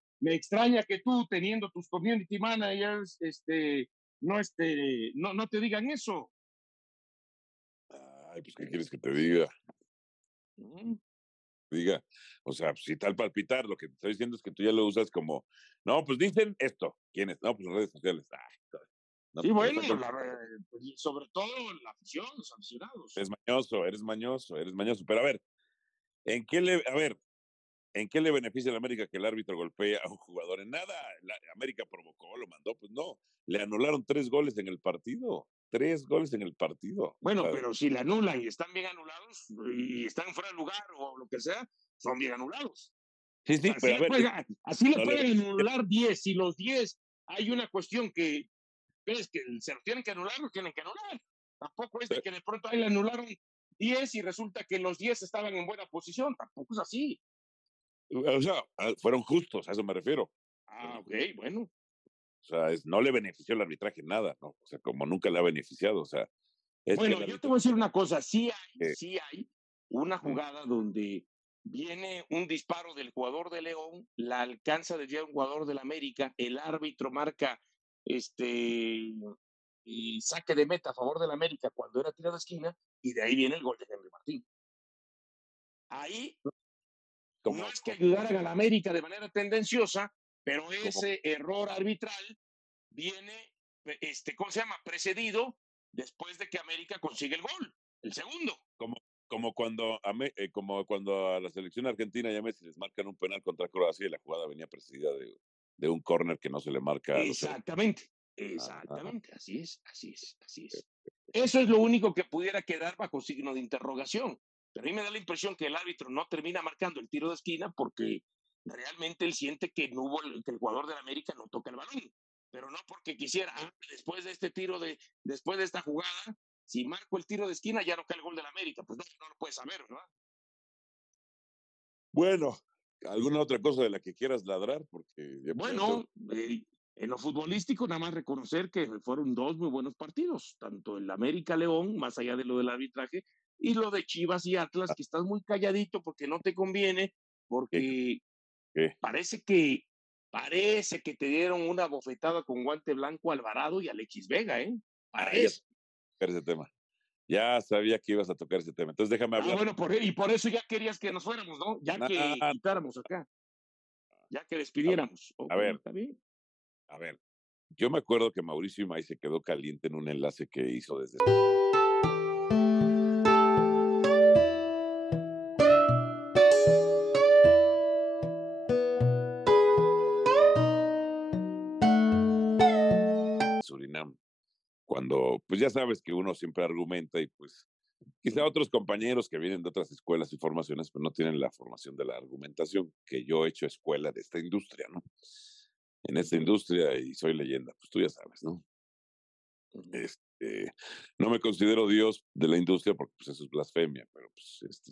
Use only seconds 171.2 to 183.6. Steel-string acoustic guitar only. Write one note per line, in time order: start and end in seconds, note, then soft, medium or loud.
171.27 171.97 A2 medium
171.27 173.26 G4 medium
172.04 172.74 E3 medium
172.50 174.35 A3 medium
172.81 173.51 E3 medium
173.28 174.32 G4 medium
173.57 174.29 E3 medium
174.35 175.06 E2 medium
174.35 177.42 E4 medium
175.12 175.84 E3 medium
175.59 177.41 D4 medium
175.89 176.61 B2 medium
176.35 176.51 F#4 medium
176.51 177.45 G#4 medium
176.67 177.39 E3 medium
177.44 178.16 E2 medium
177.44 180.52 E4 medium
178.23 178.94 E3 medium
178.69 181.81 B3 medium
179.01 179.72 B2 medium
179.48 180.52 G#4 medium
179.78 180.49 E3 medium
180.56 181.27 B2 medium
180.56 183.61 D#4 medium
181.33 182.05 F#3 medium
181.82 183.61 A3 medium
182.12 182.83 F#2 medium
182.59 183.61 A4 medium
182.91 183.61 F#3 medium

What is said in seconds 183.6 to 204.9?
Surinam cuando, pues ya sabes que uno siempre argumenta y pues quizá otros compañeros que vienen de otras escuelas y formaciones, pues no tienen la formación de la argumentación, que yo he hecho escuela de esta industria, ¿no? En esta industria y soy leyenda, pues tú ya sabes, ¿no? Este, no me considero Dios de la industria porque pues eso es blasfemia, pero pues este,